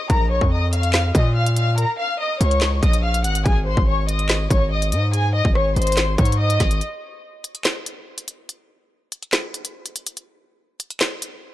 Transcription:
0.10 808-style bass A#1, violin section A#4 A#5, kick, closed hi-hat
0.31 violin section C#5 C#6
0.41 808-style bass F2, kick
0.52 violin section D#5 D#6
0.73 violin section F5 F6, closed hi-hat
0.83 closed hi-hat
0.94 snare, clap, closed hi-hat
1.15 808-style bass A#2, violin section D#5 D#6, kick, closed hi-hat
1.36 violin section F5 F6
1.46 closed hi-hat
1.56 violin section F5 F6, closed hi-hat
1.78 violin section A#4 A#5, closed hi-hat
1.99 violin section F5 F6
2.19 violin section D#5 D#6
2.40 808-style bass C#2, violin section C#5 C#6, closed hi-hat
2.51 closed hi-hat
2.61 snare, clap, closed hi-hat
2.82 808-style bass A#1, violin section D#5 D#6, kick, closed hi-hat
2.93 closed hi-hat
3.04 violin section F5 F6
3.14 closed hi-hat
3.24 808-style bass G#1, violin section F#5 F#6, closed hi-hat
3.35 closed hi-hat
3.45 808-style bass G#1, violin section G#4 G#5, kick, closed hi-hat
3.67 violin section C5 C6
3.77 808-style bass G#1, kick
3.88 violin section C#5 C#6
4.08 violin section D#5 D#6, closed hi-hat
4.19 closed hi-hat
4.29 snare, clap, closed hi-hat
4.50 808-style bass G#1, violin section C#5 C#6, kick, closed hi-hat
4.71 violin section D#5 D#6
4.82 closed hi-hat
4.92 808-style bass G#2, violin section D#5 D#6, closed hi-hat
5.13 violin section G#4 G#5, closed hi-hat
5.34 violin section D#5 D#6
5.45 808-style bass G#1, kick
5.55 violin section C#5 C#6, cross-stick
5.76 808-style bass G#1, violin section C5 C6, closed hi-hat
5.82 closed hi-hat
5.87 closed hi-hat
5.92 closed hi-hat
5.97 snare, clap, closed hi-hat
6.18 808-style bass G#2, violin section C#5 C#6, kick, closed hi-hat
6.25 closed hi-hat
6.32 closed hi-hat
6.39 violin section D#5 D#6
6.50 closed hi-hat
6.60 808-style bass G#1, kick, snare, closed hi-hat
6.71 closed hi-hat
6.81 closed hi-hat
7.44 closed hi-hat
7.55 closed hi-hat
7.65 snare, clap, closed hi-hat
7.86 closed hi-hat
8.18 closed hi-hat
8.28 closed hi-hat
8.49 closed hi-hat
9.12 closed hi-hat
9.23 closed hi-hat
9.33 snare, clap, closed hi-hat
9.54 closed hi-hat
9.65 closed hi-hat
9.86 closed hi-hat
9.96 closed hi-hat
10.07 closed hi-hat
10.17 closed hi-hat
10.80 closed hi-hat
10.90 closed hi-hat
11.01 snare, clap, closed hi-hat
11.22 closed hi-hat

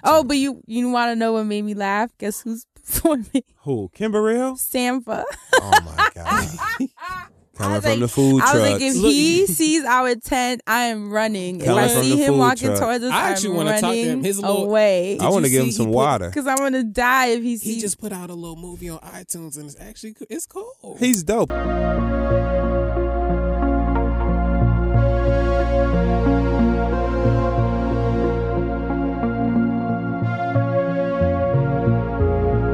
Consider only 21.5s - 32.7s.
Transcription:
Already playing: analog synth bass A#1, analog synth pad A#2 F3 C#4 D#4 F4 F5
21.50 soft synth lead D#5
21.65 synth arpeggio sound F3
21.98 synth arpeggio sound A#2, soft synth lead C#5
22.30 synth arpeggio sound A#2
22.64 synth arpeggio sound A#2
22.97 synth arpeggio sound F4
23.30 synth arpeggio sound F3
23.62 synth arpeggio sound C#4
23.95 synth arpeggio sound A#3
24.28 synth arpeggio sound F3
24.61 synth arpeggio sound A#2
24.94 synth arpeggio sound A#2, soft synth lead C#5
25.27 synth arpeggio sound A#2
25.60 synth arpeggio sound F4
25.93 synth arpeggio sound F3, soft synth lead A#4
26.26 synth arpeggio sound C#4
26.59 synth arpeggio sound A#3
26.92 synth arpeggio sound F3, soft synth lead C5
27.25 synth arpeggio sound A#2
27.58 synth arpeggio sound A#2, soft synth lead A#4
27.91 synth arpeggio sound A#2
28.24 synth arpeggio sound F4
28.57 synth arpeggio sound F3
28.90 synth arpeggio sound C#4
29.23 synth arpeggio sound A#3
29.56 synth arpeggio sound A#3
29.89 synth arpeggio sound A#2
30.22 analog synth bass A#1, synth arpeggio sound A#2, soft synth lead F5
30.55 synth arpeggio sound A#2, soft synth lead C#5
30.88 synth arpeggio sound F3
31.21 synth arpeggio sound F2
31.53 synth arpeggio sound C#3, soft synth lead A#4
31.60 analog synth pad G#4
31.87 synth arpeggio sound A#2
32.19 synth arpeggio sound F2, soft synth lead G#4
32.53 synth arpeggio sound A#2

